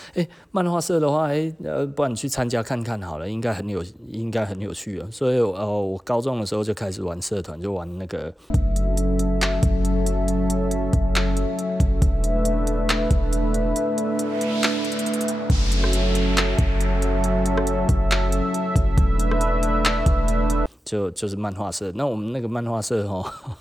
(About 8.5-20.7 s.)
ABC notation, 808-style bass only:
X:1
M:4/4
L:1/16
Q:1/4=138
K:F#m
V:1 name="808-style bass" clef=bass
F,,,8- F,,,2 F,,,6- | F,,,6 F,,,4- F,,, z3 F,,,2 | E,,,8- E,,,2 E,,,6 | z16 |
F,,,8- F,,,2 F,,,6- | F,,,6 F,,,4- F,,, z3 F,,,2 | E,,,8- E,,,2 E,,,6 |]